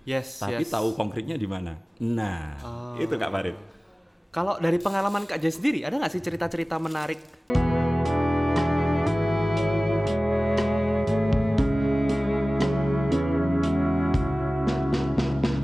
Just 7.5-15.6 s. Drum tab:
HH |x-x-x-x-x-x-x-x-|x-x-x-x-x-x-----|
SD |----r-------r---|----r-------oooo|
BD |o--------------o|o---------o-----|